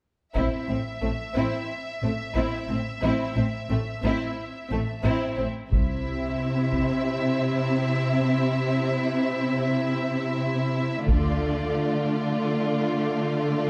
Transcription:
0.35 double bass section A1, cello section A2, viola section C4, violin section E4 E5, taiko
0.69 double bass section A1, cello section A2, viola section C4, violin section C4
1.02 double bass section A1, cello section A2, violin section A3, viola section C4
1.35 double bass section A1, cello section A2, viola section C4, violin section E4
2.03 double bass section A1, cello section A2, violin section A3, viola section C4
2.36 double bass section A1, cello section A2, viola section C4, violin section E4
2.69 double bass section A1, cello section A2, violin section C4, viola section C4
3.02 double bass section A1, cello section A2, viola section C4, violin section E4
3.36 double bass section A1, cello section A2, viola section C4, violin section C4
3.69 double bass section A1, cello section A2, violin section A3, viola section C4
4.03 double bass section A1, cello section A2, viola section C4, violin section E4
4.70 double bass section A1, cello section A2, violin section A3, viola section C4
5.04 double bass section A1, cello section A2, viola section C4, violin section E4
5.37 double bass section A1, cello section A2, viola section C4, violin section C4
5.71 double bass section C2, cello section C3, viola section C4, violin section E4 E5, taiko
6.73 taiko
11.07 double bass section D2, cello section D3, viola section A3, violin section F4 D5, taiko

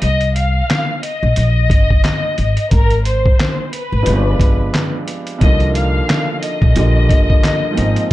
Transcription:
0.02 upright bass C2, violin section D#5, closed hi-hat
0.21 closed hi-hat
0.36 violin section F5, closed hi-hat
0.70 snare, clap, closed hi-hat
1.03 violin section D#5, closed hi-hat
1.23 upright bass A#1
1.36 upright bass A#1, closed hi-hat
1.70 upright bass G1, kick, closed hi-hat
1.90 kick
2.05 snare, clap, closed hi-hat
2.38 upright bass G#1, closed hi-hat
2.57 closed hi-hat
2.71 upright bass G#1, violin section A#4, kick, closed hi-hat
2.90 closed hi-hat
3.05 violin section C5, closed hi-hat
3.26 kick
3.39 snare, clap, closed hi-hat
3.73 violin section B4, closed hi-hat
3.92 upright bass G#1
4.03 upright piano G2 F3, closed hi-hat
4.07 upright bass G1, upright piano G#3 B3 C4
4.17 upright piano D4
4.40 upright bass G1, kick, closed hi-hat
4.75 snare, clap, closed hi-hat
5.08 closed hi-hat
5.27 closed hi-hat
5.38 upright piano C2 D#3, upright bass C2, kick, closed hi-hat
5.42 upright piano F3 A#3, violin section D#5
5.46 upright piano D3
5.60 closed hi-hat
5.75 violin section F5, closed hi-hat
6.09 snare, clap, closed hi-hat
6.42 violin section D#5, closed hi-hat
6.62 upright bass A#1, kick
6.75 upright bass A#1, upright piano A#2 D3 F3 G3 A#3, closed hi-hat
7.09 upright bass G1, kick, closed hi-hat
7.30 kick
7.44 snare, clap, closed hi-hat
7.71 upright piano G#2 F3
7.75 upright bass G#1, upright piano A#2 C4, closed hi-hat
7.79 upright piano D#4
7.96 closed hi-hat

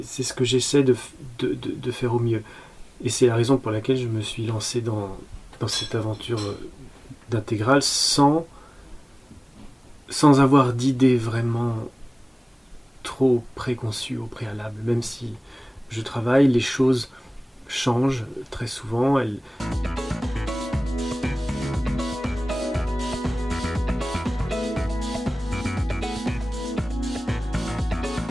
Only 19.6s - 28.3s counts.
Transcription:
Already playing: analog polysynth B3 C#4 E4 G#5, string section B3 B4
19.60 slap bass A1
19.71 kick, closed hi-hat, shaker
19.85 slap bass E2, muted clean electric guitar stroke, closed hi-hat, shaker
19.96 clean electric guitar G#4 A4 C#5, open hi-hat, shaker
20.10 slap bass A1, closed hi-hat, shaker
20.22 muted clean electric guitar stroke, kick, snare, closed hi-hat, shaker
20.35 slap bass A2, muted clean electric guitar stroke, closed hi-hat, shaker
20.47 analog polysynth B3 D#4 E4 C#5, clean electric guitar E4 B4 C#5, open hi-hat, shaker
20.61 closed hi-hat, shaker
20.72 slap bass C#2, analog polysynth B3 E4 G#4 D#5, kick, closed hi-hat, shaker
20.86 muted clean electric guitar stroke, closed hi-hat, shaker
20.98 open hi-hat, shaker
21.11 muted clean electric guitar stroke, muted slap bass stroke, closed hi-hat, shaker
21.23 slap bass C#3, muted clean electric guitar stroke, kick, snare, closed hi-hat, shaker
21.36 open hi-hat, shaker
21.48 slap bass C#2, open hi-hat, shaker
21.62 slap bass C#2, closed hi-hat, shaker
21.74 kick, closed hi-hat, shaker
21.86 slap bass C#2, muted clean electric guitar stroke, closed hi-hat, shaker
21.98 clean electric guitar E4 B4 C#5, open hi-hat, shaker
22.11 muted slap bass stroke, closed hi-hat, shaker
22.24 slap bass F#2, muted clean electric guitar stroke, kick, snare, closed hi-hat, shaker
22.37 muted clean electric guitar stroke, closed hi-hat, shaker
22.48 analog polysynth B3 D#4 F#4 C#5, clean electric guitar E4 G#4 D#5, open hi-hat, shaker
22.62 closed hi-hat, shaker
22.73 slap bass E2, analog polysynth B3 F#4 G#4 D#5, kick, closed hi-hat, shaker
22.87 muted clean electric guitar stroke, closed hi-hat, shaker
22.99 open hi-hat, shaker
23.12 muted clean electric guitar stroke, muted slap bass stroke, closed hi-hat, shaker
23.24 slap bass E1, muted clean electric guitar stroke, kick, snare, closed hi-hat, shaker
23.38 closed hi-hat, shaker
23.50 slap bass E2, open hi-hat, shaker
23.63 slap bass E2, closed hi-hat, shaker
23.75 muted slap bass stroke, kick, closed hi-hat, shaker
23.88 slap bass B1, muted clean electric guitar stroke, closed hi-hat, shaker
24.00 clean electric guitar E4 G#4 C#5, open hi-hat, shaker
24.14 slap bass E2, closed hi-hat, shaker
24.26 muted clean electric guitar stroke, kick, snare, closed hi-hat, shaker
24.39 slap bass E1, muted clean electric guitar stroke, closed hi-hat, shaker
24.51 analog polysynth A3 B3 E4 B4, clean electric guitar G#4 A4 B4 E5, open hi-hat, shaker
24.63 closed hi-hat, shaker
24.76 slap bass F#2, analog polysynth A3 B3 E4 G#5, kick, closed hi-hat, shaker
24.89 muted clean electric guitar stroke, closed hi-hat, shaker
25.01 open hi-hat, shaker
25.14 muted slap bass stroke, muted clean electric guitar stroke, closed hi-hat, shaker
25.26 slap bass F#1, muted clean electric guitar stroke, kick, snare, closed hi-hat, shaker
25.39 open hi-hat, shaker
25.51 slap bass F#2, open hi-hat, shaker
25.65 slap bass F#2, closed hi-hat, shaker
25.77 kick, closed hi-hat, shaker
25.90 slap bass F#2, muted clean electric guitar stroke, closed hi-hat, shaker
26.02 clean electric guitar G#4 A4 B4 F#5, open hi-hat, shaker
26.15 muted slap bass stroke, closed hi-hat, shaker
26.26 slap bass B2, muted clean electric guitar stroke, kick, snare, closed hi-hat, shaker
26.40 muted clean electric guitar stroke, closed hi-hat, shaker
26.52 analog polysynth A3 B3 E4 B4, open hi-hat, shaker
26.65 closed hi-hat, shaker
26.76 slap bass A1, string section F#3 F#4, analog polysynth B3 C#4 E4 G#5, muted clean electric guitar stroke, kick, closed hi-hat, shaker
26.90 muted clean electric guitar stroke, closed hi-hat, shaker
27.03 open hi-hat, shaker
27.15 muted clean electric guitar stroke, muted slap bass stroke, closed hi-hat, shaker
27.28 slap bass A2, muted clean electric guitar stroke, kick, snare, closed hi-hat, shaker
27.42 closed hi-hat, shaker
27.53 slap bass A1, open hi-hat, shaker
27.66 slap bass A1, closed hi-hat, shaker
27.78 muted slap bass stroke, kick, closed hi-hat, shaker
27.91 slap bass E2, muted clean electric guitar stroke, closed hi-hat, shaker
28.03 clean electric guitar G#4 A4 C#5, open hi-hat, shaker
28.17 slap bass A1, closed hi-hat, shaker

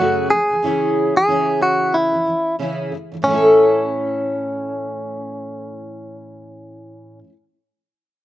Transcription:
Already playing: steel-string acoustic guitar F#2, clean electric guitar F#4
0.00 steel-string acoustic guitar C#3 F#3 A3 F#4 G#4
0.30 steel-string acoustic guitar C#3 E3, clean electric guitar G#4
0.50 steel-string acoustic guitar C#3 E3
0.63 steel-string acoustic guitar C#3 E3 C#4 E4 G#4
1.16 steel-string acoustic guitar E3, clean electric guitar G#4
1.27 steel-string acoustic guitar C#3 E3 C#4 E4 G#4
1.62 clean electric guitar F#4
1.94 clean electric guitar E4
2.12 steel-string acoustic guitar C#3 E3
2.25 steel-string acoustic guitar C#3 E3
2.59 steel-string acoustic guitar C#3 E3 C#4 E4 G#4
2.92 steel-string acoustic guitar C#3 E3
3.12 steel-string acoustic guitar C#3 E3
3.22 steel-string acoustic guitar A2 E3, clean electric guitar C#4
3.27 steel-string acoustic guitar A3 C#4
3.32 steel-string acoustic guitar E4 A4

